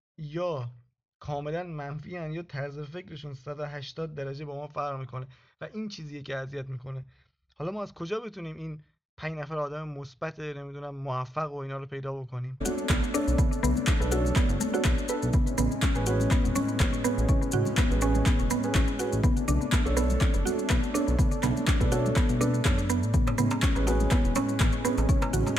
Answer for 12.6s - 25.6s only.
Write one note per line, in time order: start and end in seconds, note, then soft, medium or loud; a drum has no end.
12.60 15.30 A3 medium
12.60 13.11 D4 loud
12.60 15.30 D4 medium
12.60 13.11 A4 medium
12.60 13.11 C#5 loud
12.65 12.72 F#4 medium
12.65 high conga medium
12.65 low conga loud
12.65 maracas loud
12.78 maracas soft
12.89 12.99 B1 loud
12.89 13.02 B3 loud
12.89 kick loud
12.89 clap loud
12.89 maracas medium
13.03 maracas soft
13.14 13.97 D4 medium
13.14 13.27 D4 loud
13.14 13.97 A4 medium
13.14 13.97 C#5 medium
13.14 high conga loud
13.14 maracas loud
13.27 13.36 B1 medium
13.27 maracas soft
13.38 13.51 B3 medium
13.38 kick loud
13.38 mid tom medium
13.38 maracas medium
13.52 maracas soft
13.63 13.73 B1 loud
13.63 13.70 B3 loud
13.63 mid tom medium
13.63 maracas loud
13.75 high conga medium
13.75 low conga medium
13.75 maracas soft
13.87 13.99 D4 medium
13.87 kick loud
13.87 clap loud
13.87 low conga medium
13.87 maracas soft
14.00 14.31 B1 medium
14.00 14.10 D4 medium
14.00 14.10 A4 medium
14.00 14.10 B4 medium
14.00 maracas soft
14.11 14.70 D4 medium
14.11 14.19 F#4 medium
14.11 14.70 A4 medium
14.11 14.70 C#5 medium
14.11 high conga medium
14.11 maracas loud
14.25 low conga medium
14.25 maracas soft
14.36 14.48 B3 loud
14.36 kick loud
14.36 clap medium
14.36 high conga medium
14.36 maracas soft
14.49 14.57 F#1 medium
14.49 maracas soft
14.60 14.72 A3 medium
14.60 high conga loud
14.60 low conga loud
14.60 maracas medium
14.74 15.07 D4 medium
14.74 14.84 F#4 medium
14.74 15.07 A4 medium
14.74 15.07 C#5 medium
14.74 maracas soft
14.85 14.95 B1 loud
14.85 14.97 B3 medium
14.85 kick loud
14.85 clap loud
14.85 high conga medium
14.85 maracas medium
14.98 maracas soft
15.09 15.27 D4 medium
15.09 15.27 A4 medium
15.09 15.16 B4 medium
15.09 15.27 B4 medium
15.09 maracas loud
15.22 15.31 B1 medium
15.22 maracas soft
15.33 19.20 A2 medium
15.33 19.20 G#3 medium
15.33 15.46 B3 medium
15.33 19.20 C#4 medium
15.33 kick loud
15.33 mid tom medium
15.33 high conga medium
15.33 maracas soft
15.47 maracas soft
15.58 15.68 A1 loud
15.58 15.65 B3 loud
15.58 mid tom medium
15.58 maracas loud
15.71 high conga medium
15.71 maracas soft
15.82 15.94 C#4 medium
15.82 kick loud
15.82 clap loud
15.82 low conga medium
15.82 maracas soft
15.95 16.27 A1 medium
15.95 16.05 C#4 medium
15.95 16.05 G#4 medium
15.95 16.05 B4 loud
15.95 maracas soft
16.06 17.02 C#4 medium
16.06 16.14 F#4 medium
16.06 17.02 G#4 medium
16.06 17.02 B4 loud
16.06 high conga medium
16.06 maracas loud
16.20 low conga loud
16.20 maracas soft
16.31 16.43 B3 loud
16.31 kick loud
16.31 clap medium
16.31 high conga medium
16.31 maracas medium
16.44 16.53 E1 medium
16.44 maracas soft
16.55 16.68 C#4 loud
16.55 high conga medium
16.55 low conga loud
16.55 maracas loud
16.68 maracas soft
16.80 16.90 A1 loud
16.80 16.92 B3 medium
16.80 kick loud
16.80 clap loud
16.80 maracas medium
16.93 maracas soft
17.04 17.11 B3 loud
17.04 17.88 C#4 medium
17.04 17.88 G#4 medium
17.04 17.88 B4 medium
17.04 high conga loud
17.04 maracas loud
17.17 17.26 A1 medium
17.17 maracas soft
17.29 17.41 C#4 medium
17.29 kick loud
17.29 mid tom medium
17.29 maracas soft
17.42 maracas soft
17.52 17.63 A1 loud
17.52 17.60 F#4 medium
17.52 mid tom medium
17.52 maracas medium
17.65 high conga medium
17.65 low conga medium
17.65 maracas soft
17.77 17.89 B3 loud
17.77 kick loud
17.77 clap loud
17.77 low conga medium
17.77 maracas medium
17.91 18.22 A1 medium
17.91 18.00 C#4 medium
17.91 18.00 G#4 medium
17.91 18.00 B4 medium
17.91 maracas soft
18.01 18.61 C#4 medium
18.01 18.14 C#4 loud
18.01 18.61 G#4 medium
18.01 18.61 B4 loud
18.01 high conga medium
18.01 maracas loud
18.14 low conga medium
18.14 maracas soft
18.26 18.39 B3 medium
18.26 kick loud
18.26 clap medium
18.26 high conga medium
18.26 maracas soft
18.39 18.48 E1 medium
18.39 maracas soft
18.50 18.58 B3 loud
18.50 high conga medium
18.50 low conga medium
18.50 maracas medium
18.63 18.97 C#4 medium
18.63 18.97 G#4 medium
18.63 18.97 B4 medium
18.63 maracas soft
18.75 18.85 A1 loud
18.75 18.87 C#4 medium
18.75 kick loud
18.75 clap loud
18.75 high conga medium
18.75 maracas medium
18.88 maracas soft
18.99 19.18 C#4 medium
18.99 19.06 F#4 medium
18.99 19.18 G#4 medium
18.99 19.18 B4 medium
18.99 maracas medium
19.13 19.21 A1 medium
19.13 maracas soft
19.23 23.10 A3 medium
19.23 19.35 B3 loud
19.23 23.10 D4 medium
19.23 kick loud
19.23 mid tom medium
19.23 high conga medium
19.23 maracas soft
19.37 maracas soft
19.48 19.58 B1 loud
19.48 19.61 D4 loud
19.48 mid tom medium
19.48 maracas medium
19.61 high conga medium
19.61 maracas soft
19.72 19.85 B3 medium
19.72 kick loud
19.72 clap loud
19.72 low conga medium
19.72 maracas medium
19.86 20.17 B1 medium
19.86 19.95 D4 loud
19.86 19.95 A4 medium
19.86 19.95 C#5 loud
19.86 maracas soft
19.97 20.04 B3 loud
19.97 20.92 D4 medium
19.97 20.92 A4 medium
19.97 20.92 C#5 loud
19.97 high conga medium
19.97 maracas medium
20.10 low conga medium
20.10 maracas soft
20.21 20.33 D4 medium
20.21 kick loud
20.21 clap medium
20.21 high conga medium
20.21 maracas soft
20.34 20.43 F#1 medium
20.34 maracas soft
20.45 20.53 F#4 medium
20.45 high conga medium
20.45 low conga loud
20.45 maracas medium
20.59 maracas soft
20.70 20.80 B1 loud
20.70 20.82 B3 loud
20.70 kick loud
20.70 clap loud
20.70 maracas soft
20.83 maracas soft
20.94 21.07 D4 loud
20.94 21.78 D4 medium
20.94 21.78 A4 medium
20.94 21.78 C#5 medium
20.94 high conga loud
20.94 maracas medium
21.08 21.16 B1 medium
21.08 maracas soft
21.19 21.31 B3 medium
21.19 kick loud
21.19 mid tom loud
21.19 high conga medium
21.19 maracas medium
21.31 maracas soft
21.43 21.53 B1 loud
21.43 21.50 B3 loud
21.43 clap soft
21.43 mid tom medium
21.43 maracas medium
21.56 high conga medium
21.56 low conga medium
21.56 maracas soft
21.67 21.79 D4 medium
21.67 kick loud
21.67 clap loud
21.67 low conga loud
21.67 maracas soft
21.80 22.12 B1 medium
21.80 21.90 D4 medium
21.80 21.90 A4 medium
21.80 21.90 B4 medium
21.80 kick medium
21.80 maracas soft
21.92 22.38 D4 medium
21.92 21.99 F#4 medium
21.92 22.38 A4 medium
21.92 22.38 C#5 loud
21.92 high conga medium
21.92 maracas medium
22.06 low conga loud
22.06 maracas soft
22.16 22.28 B3 loud
22.16 kick loud
22.16 clap medium
22.16 high conga medium
22.16 maracas medium
22.29 22.61 B1 loud
22.29 maracas soft
22.41 22.53 D4 loud
22.41 22.59 D4 medium
22.41 22.59 A4 medium
22.41 22.59 B4 medium
22.41 high conga medium
22.41 low conga loud
22.41 maracas medium
22.54 maracas soft
22.65 23.04 F#1 medium
22.65 22.78 B3 medium
22.65 22.77 D4 medium
22.65 22.77 A4 medium
22.65 22.77 C#5 loud
22.65 kick loud
22.65 clap loud
22.65 high conga medium
22.65 maracas medium
22.78 maracas soft
22.90 22.97 B3 loud
22.90 maracas medium
23.02 23.34 A1 medium
23.02 maracas soft
23.14 25.59 A2 medium
23.14 25.59 G#3 medium
23.14 23.26 B3 medium
23.14 25.59 C#4 medium
23.14 kick loud
23.14 mid tom medium
23.14 high conga medium
23.14 maracas medium
23.27 darbuka ka loud
23.27 darbuka tek medium
23.27 maracas soft
23.38 23.48 A1 loud
23.38 23.45 B3 loud
23.38 mid tom medium
23.38 maracas loud
23.50 darbuka tek loud
23.50 high conga medium
23.50 maracas soft
23.62 23.75 C#4 medium
23.62 kick loud
23.62 clap loud
23.62 low conga medium
23.62 maracas soft
23.76 24.07 A1 medium
23.76 23.85 C#4 loud
23.76 23.85 G#4 medium
23.76 23.85 B4 loud
23.76 darbuka tek medium
23.76 maracas soft
23.87 24.82 C#4 loud
23.87 23.94 F#4 medium
23.87 24.82 G#4 medium
23.87 24.82 B4 loud
23.87 darbuka ka medium
23.87 high conga medium
23.87 maracas medium
24.00 low conga medium
24.00 maracas soft
24.11 24.23 B3 loud
24.11 kick loud
24.11 clap medium
24.11 high conga medium
24.11 darbuka tek medium
24.11 maracas soft
24.24 24.33 E1 medium
24.24 maracas soft
24.35 24.48 C#4 loud
24.35 darbuka ka medium
24.35 high conga medium
24.35 darbuka tek medium
24.35 low conga loud
24.35 maracas medium
24.49 maracas soft
24.60 24.70 A1 medium
24.60 24.73 B3 medium
24.60 kick loud
24.60 clap loud
24.60 darbuka tek medium
24.60 maracas medium
24.72 maracas soft
24.84 24.92 B3 loud
24.84 25.59 C#4 medium
24.84 25.59 G#4 medium
24.84 25.59 B4 medium
24.84 high conga loud
24.84 maracas medium
24.98 25.06 A1 medium
24.98 darbuka tek medium
24.98 maracas soft
25.09 25.21 C#4 medium
25.09 kick loud
25.09 mid tom medium
25.09 maracas medium
25.22 darbuka ka loud
25.22 darbuka tek loud
25.22 maracas soft
25.33 25.43 A1 loud
25.33 25.40 F#4 medium
25.33 mid tom medium
25.33 maracas loud
25.47 darbuka tek medium
25.47 high conga medium
25.47 low conga medium
25.47 maracas soft